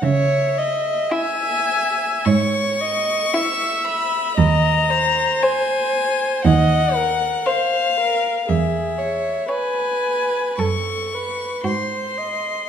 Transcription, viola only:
X:1
M:4/4
L:1/8
Q:1/4=57
K:C#m
V:1 name="Viola"
c d e2 c d e2 | _e =c3 e ^A c A | G c B2 A B ^B d |]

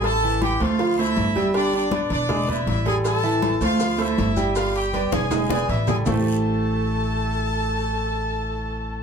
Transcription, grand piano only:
X:1
M:4/4
L:1/8
Q:1/4=159
K:Am
V:1 name="Grand piano"
z [E,Ee]2 [A,Ac] [F,Ff] [A,Ac]2 [G,Gg] | [G,Gg]2 [B,Bd]2 [^G,^G^g] [B,Bd]2 [=G,=GA]- | [G,GA] [E,Ee]2 [A,Ac] [F,Ff] [A,Ac]2 [G,Gg] | [G,Gg]2 [B,Bd]2 [^G,^G^g] [B,Bd]2 [=G,=GA] |
[A,EGAce]8- | [A,EGAce]8 |]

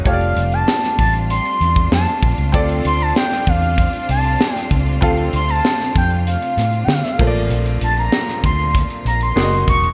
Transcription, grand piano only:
X:1
M:4/4
L:1/8
Q:1/4=97
K:Dm
V:1 name="Grand piano"
[A,FG^cd]8 | [CFAd]8 | [CFAf]6- [CFAf] [A,B,Fcd]- | [A,B,Fcd]6 [^A,^F^Gd^d]2 |]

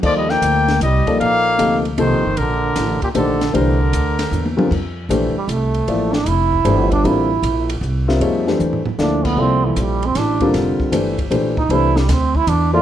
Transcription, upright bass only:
X:1
M:3/4
L:1/8
Q:"Swing" 1/4=154
K:Eblyd
V:1 name="Upright bass" clef=bass
E,,2 D,,2 C,, z | B,,,2 D,,2 (3C,, B,,, G,,, | B,,,2 A,,, z B,,,2 | C,,2 D,,2 =E,,2 |
[K:F] F,,2 B,,, z C,,2 | A,,,2 F,,,2 G,,,2 | A,,,2 B,,,2 C,,2 | F,,2 E,, z D,,2 |
C,,2 B,,,2 A,,,2 | F,,, z G,,,2 B,,,2 | C,,2 D,,2 E,,2 |]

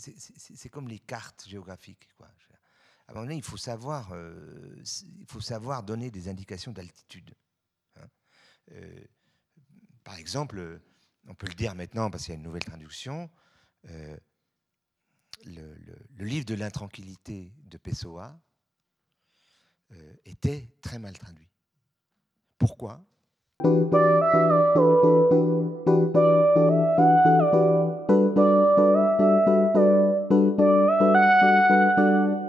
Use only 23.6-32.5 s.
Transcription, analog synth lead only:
X:1
M:4/4
L:1/16
Q:1/4=108
K:Em
V:1 name="Analog synth lead"
z2 d2 e2 d2 B6 z2 | z2 d4 e2 f3 d3 z2 | z2 d4 e2 e4 d3 z | z2 d2 e2 f8 z2 |]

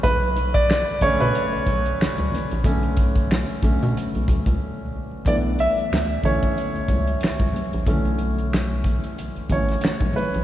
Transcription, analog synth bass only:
X:1
M:4/4
L:1/16
Q:"Swing 16ths" 1/4=92
K:Bm
V:1 name="Analog synth bass" clef=bass
B,,,4- B,,, z B,,, B,, z B,,, B,,,2 D,, D,, z ^A,,, | B,,,4- B,,, z B,,, B,, z B,,, D,, C,, z4 | B,,,3 z D,,2 B,,, z2 C,, C,,2 C,, C,, z ^A,,, | B,,,6- B,,, z2 A,,, A,,,2 B,,, B,,, z ^A,,, |]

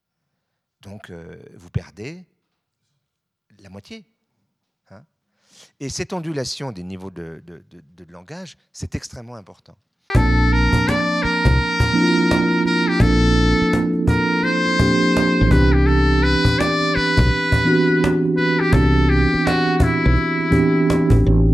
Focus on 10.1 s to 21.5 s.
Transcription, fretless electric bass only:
X:1
M:4/4
L:1/16
Q:"Swing 16ths" 1/4=84
K:Bb
V:1 name="Fretless electric bass" clef=bass
B,,,3 z4 C,, z8 | B,,,3 z8 z2 A,,, C,,2- | C,,3 z4 =B,,, z8 | C,,3 z4 =B,,, z4 z A,,, A,,,2 |]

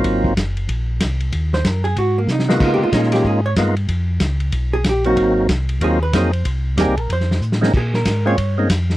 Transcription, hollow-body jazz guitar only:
X:1
M:4/4
L:1/8
Q:"Swing" 1/4=187
K:Ab
V:1 name="Hollow-body jazz guitar"
z8 | z c B A _G B, E G | (3F G F E G A d z2 | z4 z A G _G- |
_G2 z2 A _c =c2 | z2 A B c2 z2 | A B2 d2 z3 |]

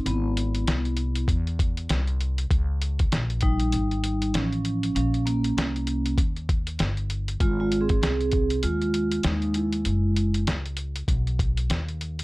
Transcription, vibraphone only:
X:1
M:4/4
L:1/8
Q:"Swing 16ths" 1/4=98
K:Ab
V:1 name="Vibraphone"
[_C=E]4 z4 | z3 [G,E]3 [F,D]2 | [F,D] [B,D]3 z4 | (3[A,F] [A,F] [CA] [CA]2 [A,F]2 [A,E] [A,_F]- |
[A,_F]2 z6 |]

